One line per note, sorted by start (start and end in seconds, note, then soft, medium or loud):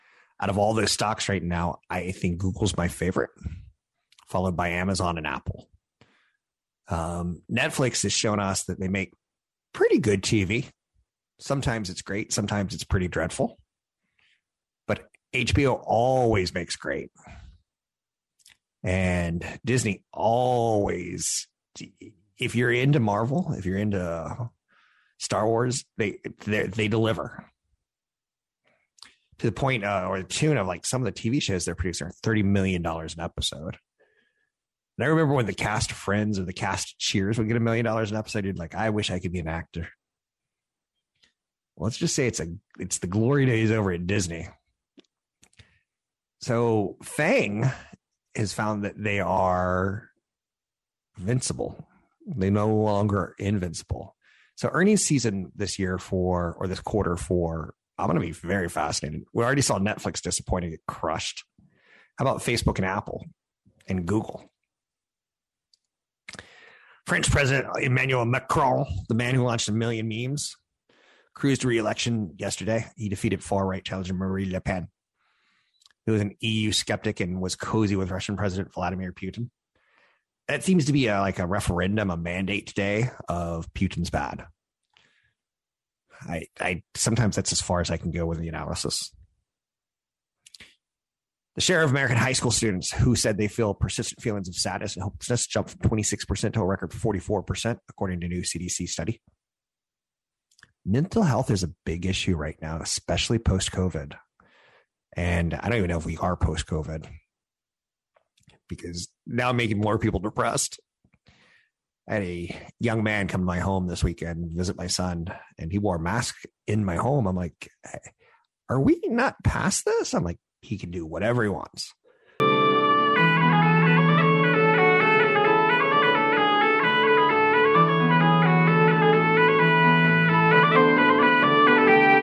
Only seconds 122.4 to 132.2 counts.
122.40 122.65 D2 loud
122.40 123.21 D3 medium
122.40 123.92 D4 medium
122.40 123.73 E4 medium
122.40 124.42 E4 medium
122.40 123.58 G4 medium
122.40 123.58 A4 medium
122.40 123.24 C5 medium
122.40 123.16 D5 medium
122.40 124.04 D5 medium
122.40 122.91 D6 medium
122.51 122.96 A3 medium
122.70 123.11 A1 medium
122.70 123.63 F#4 soft
122.97 124.34 A3 soft
123.16 123.56 E1 medium
123.16 124.13 E3 medium
123.16 123.37 B4 loud
123.16 123.41 B4 medium
123.16 123.39 B5 medium
123.37 123.41 C#5 medium
123.37 123.54 B5 medium
123.41 123.87 B3 medium
123.41 123.50 B4 medium
123.41 123.87 B4 medium
123.50 123.69 G#4 medium
123.50 123.62 G#4 medium
123.50 123.53 C#5 medium
123.50 123.63 G#5 medium
123.62 124.02 B1 loud
123.62 126.07 F#4 medium
123.62 123.82 A4 medium
123.62 124.55 A4 medium
123.62 124.00 A5 medium
123.82 123.86 C#5 medium
123.86 126.98 B3 soft
123.86 123.97 B4 medium
123.86 124.45 B4 medium
123.97 124.08 C#5 medium
123.97 124.15 C#5 medium
123.97 124.10 C#6 medium
124.07 124.48 D2 medium
124.07 124.55 D3 medium
124.07 124.18 D5 loud
124.07 124.27 D5 medium
124.07 124.22 D6 medium
124.18 124.44 C#5 medium
124.18 125.84 C#5 medium
124.18 124.21 E5 medium
124.18 124.54 C#6 medium
124.35 124.80 A3 medium
124.44 124.54 B4 medium
124.44 125.73 B4 medium
124.53 124.94 A1 loud
124.53 125.05 D3 soft
124.53 124.74 A4 medium
124.53 125.01 A4 medium
124.53 124.80 A5 medium
124.74 125.00 F#4 medium
124.74 124.78 B4 medium
124.78 125.25 A3 soft
124.78 127.24 F#4 medium
124.78 124.99 F#5 medium
125.00 125.40 C#2 loud
125.00 125.97 C#3 medium
125.00 125.20 A4 loud
125.00 125.24 A4 medium
125.00 125.23 A5 medium
125.20 125.36 A4 medium
125.20 125.23 B4 medium
125.20 125.37 A5 medium
125.25 125.71 A3 medium
125.25 125.43 A4 medium
125.35 125.45 G#4 medium
125.35 125.54 G#4 medium
125.35 125.47 G#5 medium
125.45 125.86 E2 loud
125.45 128.07 E4 medium
125.45 125.70 A4 medium
125.45 126.46 A4 medium
125.45 125.72 A5 medium
125.70 126.16 A3 medium
125.70 125.80 B4 medium
125.70 126.06 B4 medium
125.70 125.78 B5 medium
125.79 125.91 C#5 medium
125.79 125.94 C#6 medium
125.79 125.84 D6 medium
125.84 126.00 C#5 medium
125.91 126.32 D2 medium
125.91 126.82 D3 medium
125.91 126.02 D5 loud
125.91 127.76 D5 medium
125.91 126.07 D6 medium
126.02 126.15 B4 medium
126.02 126.19 B5 medium
126.07 126.85 B4 medium
126.15 126.63 A3 medium
126.15 126.33 A4 medium
126.15 126.40 A5 medium
126.33 126.37 B4 medium
126.37 126.77 A1 loud
126.37 127.29 F#4 soft
126.37 126.61 G#4 medium
126.37 126.45 G#4 medium
126.37 126.65 G#5 medium
126.45 126.52 G#4 medium
126.52 126.69 G#4 medium
126.61 127.08 A3 soft
126.61 126.80 A4 medium
126.61 127.27 A4 medium
126.61 126.84 A5 medium
126.80 127.23 D2 medium
126.80 127.80 D3 medium
126.80 127.03 B4 medium
126.80 126.84 C#5 medium
126.84 127.10 B4 medium
126.84 127.07 B5 medium
127.03 127.18 B4 medium
127.03 127.07 C#5 medium
127.08 127.53 A3 medium
127.08 127.55 B4 medium
127.08 127.32 B5 medium
127.18 127.30 G#4 medium
127.18 127.36 G#4 medium
127.29 127.69 A1 loud
127.29 129.13 F#4 medium
127.29 127.54 A4 medium
127.29 128.29 A4 medium
127.29 127.53 A5 medium
127.54 128.90 A3 soft
127.54 127.65 B4 medium
127.54 128.11 B4 medium
127.54 127.65 B5 medium
127.64 127.75 C#5 medium
127.64 127.75 C#6 medium
127.74 128.15 E2 medium
127.74 128.72 E3 medium
127.74 127.88 D5 medium
127.74 127.95 D5 medium
127.74 127.86 D6 medium
127.86 128.11 C#5 medium
127.86 129.48 C#5 medium
127.86 128.08 C#6 medium
128.00 128.45 B3 medium
128.09 128.21 B4 medium
128.09 129.37 B4 medium
128.09 128.19 B5 medium
128.20 128.61 B1 loud
128.20 130.29 E4 medium
128.20 128.43 G#4 medium
128.20 128.73 G#4 medium
128.20 128.46 G#5 medium
128.43 129.83 B3 soft
128.43 128.68 F#4 medium
128.43 128.46 B4 medium
128.43 128.66 F#5 medium
128.47 130.90 F#4 medium
128.66 129.07 D2 loud
128.66 129.64 D3 medium
128.66 128.92 A4 medium
128.66 128.88 A4 medium
128.66 128.89 A5 medium
128.88 129.38 A3 medium
128.88 129.02 A4 medium
128.88 128.91 B4 medium
128.88 129.03 A5 medium
128.92 129.09 A4 medium
129.02 129.13 G#4 medium
129.02 129.19 G#4 medium
129.02 129.14 G#5 medium
129.12 129.53 A1 loud
129.12 130.75 F#4 soft
129.12 130.29 A4 medium
129.12 129.37 A4 medium
129.12 129.37 A5 medium
129.37 130.04 A3 medium
129.37 129.48 B4 medium
129.37 129.59 B4 medium
129.37 129.50 B5 medium
129.48 130.68 C#5 medium
129.48 129.59 C#5 medium
129.48 129.60 C#6 medium
129.58 129.98 E2 medium
129.58 130.09 E3 medium
129.58 130.29 B4 medium
129.58 130.03 B5 medium
129.83 130.74 B3 medium
130.04 130.44 A1 loud
130.04 130.96 A3 medium
130.29 132.22 E4 soft
130.29 130.52 A4 medium
130.29 131.76 A4 medium
130.29 130.36 A5 medium
130.34 130.41 B5 soft
130.40 130.50 A5 medium
130.51 130.90 D2 loud
130.51 131.40 D3 medium
130.51 130.81 B4 medium
130.51 130.63 B4 loud
130.51 130.65 B5 medium
130.62 131.42 D5 medium
130.62 130.71 D5 medium
130.62 130.78 D6 medium
130.71 131.19 B3 medium
130.71 131.19 D4 medium
130.71 131.20 F#4 medium
130.71 131.02 C5 medium
130.71 130.76 E5 medium
130.76 130.98 C5 medium
130.76 130.96 C6 medium
130.96 131.17 A1 medium
130.96 131.65 A3 medium
130.96 131.14 B4 medium
130.96 131.10 B4 medium
130.96 131.11 B5 medium
131.08 131.27 C5 medium
131.08 131.19 C5 medium
131.08 131.21 C6 medium
131.19 131.65 B3 soft
131.19 132.22 D4 medium
131.19 131.72 F#4 medium
131.19 131.66 B4 medium
131.19 131.43 B4 medium
131.19 131.23 D5 medium
131.19 131.44 B5 medium
131.41 131.82 D2 loud
131.41 131.86 D3 medium
131.41 132.22 D5 medium
131.41 131.67 D5 loud
131.41 131.68 D6 medium
131.65 132.12 A3 medium
131.65 132.12 B3 medium
131.65 132.12 G4 medium
131.65 132.22 B4 medium
131.65 131.78 B4 medium
131.65 131.78 B5 medium
131.76 132.22 A4 medium
131.76 131.88 A4 medium
131.76 131.87 A5 medium
131.86 132.08 D2 loud
131.86 132.22 D3 medium
131.86 132.22 G4 medium
131.86 132.22 G5 medium
132.12 132.22 A3 soft
132.12 132.22 B3 soft
132.12 132.22 G4 medium